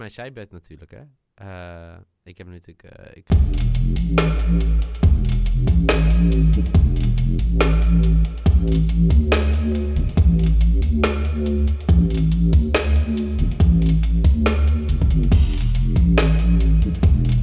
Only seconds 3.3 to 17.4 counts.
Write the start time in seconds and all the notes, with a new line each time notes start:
3.32 E1, kick, closed hi-hat
3.53 closed hi-hat
3.58 closed hi-hat
3.60 closed hi-hat
3.75 closed hi-hat
3.96 A1, open hi-hat
4.18 snare, closed hi-hat
4.39 closed hi-hat
4.61 closed hi-hat
4.82 closed hi-hat
4.95 closed hi-hat
5.03 E1, kick, closed hi-hat
5.25 closed hi-hat
5.29 closed hi-hat
5.32 closed hi-hat
5.46 closed hi-hat
5.67 A1, kick, open hi-hat
5.89 snare, closed hi-hat
6.10 closed hi-hat
6.32 closed hi-hat
6.53 B1, closed hi-hat
6.66 closed hi-hat
6.75 E1, kick, closed hi-hat
6.96 closed hi-hat
7.00 closed hi-hat
7.03 closed hi-hat
7.18 closed hi-hat
7.38 A1, open hi-hat
7.61 snare, closed hi-hat
7.82 closed hi-hat
8.03 closed hi-hat
8.25 closed hi-hat
8.38 closed hi-hat
8.46 A1, kick, closed hi-hat
8.68 closed hi-hat
8.72 closed hi-hat
8.75 closed hi-hat
8.89 closed hi-hat
9.10 D2, kick, open hi-hat
9.32 snare, closed hi-hat
9.53 closed hi-hat
9.75 closed hi-hat
9.96 E1, closed hi-hat
10.09 closed hi-hat
10.17 A1, kick, closed hi-hat
10.39 closed hi-hat
10.44 closed hi-hat
10.46 closed hi-hat
10.61 closed hi-hat
10.81 D2, open hi-hat
11.04 snare, closed hi-hat
11.25 closed hi-hat
11.46 closed hi-hat
11.68 closed hi-hat
11.80 closed hi-hat
11.89 A1, kick, closed hi-hat
12.10 closed hi-hat
12.15 closed hi-hat
12.17 closed hi-hat
12.32 closed hi-hat
12.53 D2, kick, open hi-hat
12.75 snare, closed hi-hat
12.96 closed hi-hat
13.17 closed hi-hat
13.38 E1, closed hi-hat
13.51 closed hi-hat
13.60 A1, kick, closed hi-hat
13.82 closed hi-hat
13.86 closed hi-hat
13.89 closed hi-hat
14.03 closed hi-hat
14.24 D2, kick, open hi-hat
14.46 snare, closed hi-hat
14.68 closed hi-hat
14.89 E1, closed hi-hat
15.02 kick
15.10 G1, closed hi-hat
15.23 closed hi-hat
15.32 E1, kick, closed hi-hat, crash
15.53 closed hi-hat
15.58 closed hi-hat
15.61 closed hi-hat
15.75 closed hi-hat
15.96 A1, kick, open hi-hat
16.18 snare, closed hi-hat
16.39 closed hi-hat
16.60 closed hi-hat
16.82 B1, closed hi-hat
16.95 closed hi-hat
17.03 E1, kick, closed hi-hat
17.25 closed hi-hat
17.29 closed hi-hat
17.32 closed hi-hat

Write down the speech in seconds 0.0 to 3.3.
mijn sidebet natuurlijk, hè. Eh, ik heb natuurlijk, eh, ik